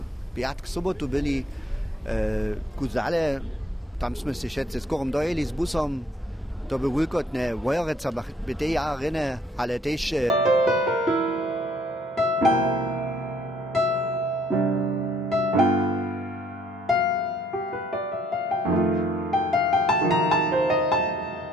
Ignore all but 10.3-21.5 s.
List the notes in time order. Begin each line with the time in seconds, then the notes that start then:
Already playing: C2 C3 A#3 E4 C5 D5 E5 G5
10.45 C5
10.67 B4
10.87 A#4
11.07 E4
12.17 E5
12.41 C2 C3 A#3 E4
12.45 G5
13.75 E5
14.50 C3 G3 D4
15.32 E5
15.53 G2 D3 B3
15.58 F4 G5
16.89 F5
17.53 G4
17.73 B4
17.93 D5
18.12 E5
18.32 F5
18.51 G5
18.65 F2 D#3
18.72 A3 F4
19.33 G5
19.53 F5
19.73 G5
19.89 A5
20.01 D#3 F3 D#4
20.11 A#5
20.31 A5
20.52 C5
20.70 D#5
20.92 A5